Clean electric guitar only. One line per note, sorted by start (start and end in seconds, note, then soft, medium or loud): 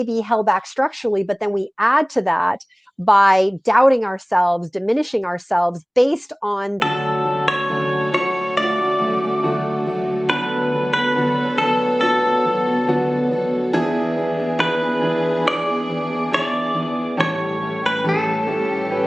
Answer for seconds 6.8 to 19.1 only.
6.82 7.48 A4 medium
7.48 8.13 C#5 loud
8.14 8.57 C#5 medium
8.57 10.29 D5 loud
10.30 10.92 B4 medium
10.94 11.58 B4 medium
11.58 11.99 A4 medium
12.01 13.26 A4 medium
14.60 15.47 B4 medium
15.48 16.29 D5 loud
16.34 17.20 D5 loud
17.21 17.86 C#5 loud
17.86 18.05 B4 medium
18.09 19.06 A4 medium